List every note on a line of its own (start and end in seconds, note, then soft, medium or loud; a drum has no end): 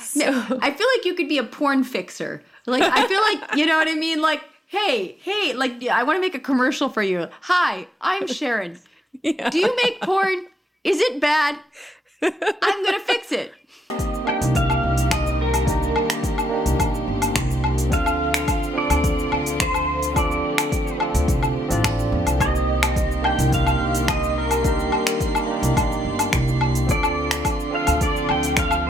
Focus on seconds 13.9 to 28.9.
13.90 17.88 D#3 medium
13.90 17.88 G3 medium
13.90 14.23 A#3 medium
13.90 17.88 A#3 medium
13.90 14.24 C4 medium
13.90 24.61 C4 medium
13.90 14.24 D#4 medium
13.90 14.25 G4 medium
13.90 17.88 G4 medium
13.90 14.28 D#5 loud
13.99 kick loud
13.99 open hi-hat soft
13.99 cabasa medium
14.14 cabasa soft
14.25 15.63 A#3 medium
14.25 15.63 D4 medium
14.25 15.64 D#4 medium
14.25 14.36 G5 loud
14.25 low woodblock medium
14.29 15.65 G4 medium
14.41 14.79 C2 medium
14.41 open hi-hat medium
14.41 cabasa medium
14.55 15.13 F5 loud
14.55 kick loud
14.55 open hi-hat soft
14.55 cabasa medium
14.70 cabasa soft
14.70 low woodblock medium
14.84 15.91 C2 medium
14.97 open hi-hat medium
14.97 cabasa medium
15.11 15.38 D#5 medium
15.11 finger snap medium
15.11 kick loud
15.11 open hi-hat soft
15.11 cabasa medium
15.11 low woodblock medium
15.27 cabasa soft
15.41 17.04 A#4 medium
15.54 open hi-hat medium
15.54 cabasa medium
15.54 low woodblock medium
15.65 16.47 A#3 medium
15.65 16.48 D4 medium
15.65 16.48 D#4 medium
15.65 kick loud
15.65 open hi-hat soft
15.65 cabasa medium
15.69 16.49 G4 medium
15.83 cabasa soft
15.96 low woodblock medium
16.10 finger snap medium
16.10 open hi-hat medium
16.10 cabasa medium
16.23 kick loud
16.23 open hi-hat soft
16.23 cabasa medium
16.38 cabasa soft
16.38 low woodblock medium
16.49 17.87 A#3 medium
16.49 17.88 D4 medium
16.49 17.89 D#4 medium
16.53 17.89 G4 medium
16.66 16.77 C2 medium
16.66 open hi-hat medium
16.66 cabasa medium
16.79 17.02 A#1 medium
16.79 kick loud
16.79 open hi-hat soft
16.79 cabasa medium
16.79 low woodblock medium
16.95 cabasa soft
17.08 17.30 G1 medium
17.22 open hi-hat medium
17.22 cabasa medium
17.22 low woodblock medium
17.36 17.92 C2 medium
17.36 finger snap medium
17.36 kick loud
17.36 open hi-hat soft
17.36 cabasa medium
17.51 cabasa soft
17.64 low woodblock medium
17.78 open hi-hat medium
17.78 cabasa medium
17.90 18.43 D2 medium
17.90 22.37 D3 medium
17.90 22.37 F3 medium
17.90 22.37 A3 medium
17.90 18.71 C4 medium
17.90 18.72 D4 medium
17.90 18.73 F4 medium
17.90 20.14 F4 loud
17.90 18.73 F5 loud
17.90 kick loud
17.90 open hi-hat soft
17.90 cabasa medium
17.94 18.74 A4 medium
18.06 cabasa soft
18.06 low woodblock medium
18.34 finger snap medium
18.34 open hi-hat medium
18.34 cabasa medium
18.48 kick loud
18.48 open hi-hat soft
18.48 cabasa medium
18.48 low woodblock medium
18.63 cabasa soft
18.74 20.12 C4 medium
18.74 20.12 D4 medium
18.74 20.13 F4 medium
18.78 20.14 A4 medium
18.78 19.57 D5 loud
18.90 19.28 D2 loud
18.90 open hi-hat medium
18.90 cabasa medium
18.90 low woodblock medium
19.04 kick loud
19.04 open hi-hat soft
19.04 cabasa medium
19.19 cabasa soft
19.32 20.40 D2 medium
19.32 low woodblock medium
19.46 open hi-hat medium
19.46 cabasa medium
19.60 20.19 C5 medium
19.60 finger snap medium
19.60 kick loud
19.60 open hi-hat soft
19.60 cabasa medium
19.74 cabasa soft
19.74 low woodblock medium
20.02 open hi-hat medium
20.02 cabasa medium
20.13 20.96 C4 medium
20.13 20.96 D4 medium
20.13 20.97 F4 medium
20.13 26.85 G4 medium
20.13 kick loud
20.13 open hi-hat soft
20.13 cabasa medium
20.13 low woodblock medium
20.18 20.98 A4 medium
20.18 20.97 D5 medium
20.31 cabasa soft
20.58 finger snap medium
20.58 open hi-hat medium
20.58 cabasa medium
20.58 low woodblock medium
20.72 kick loud
20.72 open hi-hat soft
20.72 cabasa medium
20.87 cabasa soft
20.98 21.67 C4 medium
20.98 21.67 D4 medium
20.98 21.68 F4 medium
20.98 low woodblock medium
21.03 21.69 A4 medium
21.14 21.25 D2 loud
21.14 open hi-hat medium
21.14 cabasa medium
21.28 21.51 C2 medium
21.28 kick loud
21.28 open hi-hat soft
21.28 cabasa medium
21.43 cabasa soft
21.43 low woodblock medium
21.68 22.14 A1 medium
21.68 22.36 C4 medium
21.68 22.37 D4 medium
21.68 22.37 F4 medium
21.68 open hi-hat medium
21.68 cabasa medium
21.73 22.38 D5 loud
21.84 finger snap medium
21.84 kick loud
21.84 open hi-hat soft
21.84 cabasa medium
21.84 low woodblock medium
21.99 cabasa soft
22.12 22.24 F2 loud
22.26 23.34 C2 medium
22.26 open hi-hat medium
22.26 cabasa medium
22.26 low woodblock medium
22.38 26.85 D#3 medium
22.38 26.85 G3 medium
22.38 23.20 A#3 medium
22.38 26.85 A#3 medium
22.38 23.21 C4 medium
22.38 23.21 D#4 medium
22.38 23.27 D#5 loud
22.38 28.89 C6 medium
22.38 kick loud
22.38 open hi-hat soft
22.38 cabasa medium
22.38 low woodblock medium
22.42 23.22 G4 medium
22.56 cabasa soft
22.83 finger snap medium
22.83 open hi-hat medium
22.83 cabasa medium
22.83 low woodblock medium
22.96 kick loud
22.96 open hi-hat soft
22.96 cabasa medium
23.11 cabasa soft
23.22 24.60 A#3 medium
23.22 24.61 D4 medium
23.22 24.62 D#4 medium
23.22 23.51 G5 loud
23.22 low woodblock medium
23.26 24.62 G4 medium
23.38 23.76 C2 loud
23.38 open hi-hat medium
23.38 cabasa medium
23.52 24.11 F5 loud
23.52 kick loud
23.52 open hi-hat soft
23.52 cabasa medium
23.67 cabasa soft
23.67 low woodblock medium
23.80 24.88 C2 medium
23.95 open hi-hat medium
23.95 cabasa medium
24.08 24.35 D#5 loud
24.08 finger snap medium
24.08 kick loud
24.08 open hi-hat soft
24.08 cabasa medium
24.08 low woodblock medium
24.24 cabasa soft
24.38 26.01 A#4 medium
24.51 open hi-hat medium
24.51 cabasa medium
24.51 low woodblock medium
24.62 25.44 A#3 medium
24.62 25.45 D4 medium
24.62 25.46 D#4 medium
24.62 26.86 D5 medium
24.62 kick loud
24.62 open hi-hat soft
24.62 cabasa medium
24.67 25.46 G4 medium
24.79 cabasa soft
24.92 low woodblock medium
25.07 finger snap medium
25.07 open hi-hat medium
25.07 cabasa medium
25.21 kick loud
25.21 open hi-hat soft
25.21 cabasa medium
25.35 cabasa soft
25.35 low woodblock medium
25.46 26.84 A#3 medium
25.46 26.85 D4 medium
25.46 26.86 D#4 medium
25.51 26.87 G4 medium
25.62 25.74 C2 loud
25.62 open hi-hat medium
25.62 cabasa medium
25.77 25.99 A#1 medium
25.77 kick loud
25.77 open hi-hat soft
25.77 cabasa medium
25.77 low woodblock medium
25.92 cabasa soft
26.05 26.27 G1 medium
26.19 open hi-hat medium
26.19 cabasa medium
26.19 low woodblock medium
26.33 26.85 C2 medium
26.33 finger snap medium
26.33 kick loud
26.33 open hi-hat soft
26.33 cabasa medium
26.48 cabasa soft
26.61 low woodblock medium
26.75 open hi-hat medium
26.75 cabasa medium
26.87 27.41 D2 medium
26.87 28.89 D3 medium
26.87 28.89 F3 medium
26.87 28.89 A3 medium
26.87 27.69 C4 medium
26.87 28.89 C4 medium
26.87 27.69 D4 medium
26.87 28.89 F4 medium
26.87 27.70 F4 medium
26.87 kick loud
26.87 open hi-hat soft
26.87 cabasa medium
26.91 27.71 A4 medium
26.91 27.77 D5 loud
27.03 cabasa soft
27.03 low woodblock medium
27.31 finger snap medium
27.31 open hi-hat medium
27.31 cabasa medium
27.45 kick loud
27.45 open hi-hat soft
27.45 cabasa medium
27.45 low woodblock medium
27.60 cabasa soft
27.71 28.89 C4 medium
27.71 28.89 D4 medium
27.71 28.89 F4 medium
27.71 28.02 F5 medium
27.75 28.89 A4 medium
27.87 28.25 D2 loud
27.87 open hi-hat medium
27.87 cabasa medium
27.87 low woodblock medium
28.01 28.31 D5 medium
28.01 kick loud
28.01 open hi-hat soft
28.01 cabasa medium
28.16 cabasa soft
28.29 28.89 D2 medium
28.29 28.56 G5 loud
28.29 low woodblock medium
28.43 open hi-hat medium
28.43 cabasa medium
28.57 28.84 F5 loud
28.57 finger snap medium
28.57 kick loud
28.57 open hi-hat soft
28.57 cabasa medium
28.71 cabasa soft
28.71 low woodblock medium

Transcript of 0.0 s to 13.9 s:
no, I feel like you could be a porn fixer. Like I feel like you know what I mean. Like hey, hey, like I want to make a commercial for you. Hi, I'm Sharon. Do you make porn? Is it bad? I'm gonna fix it.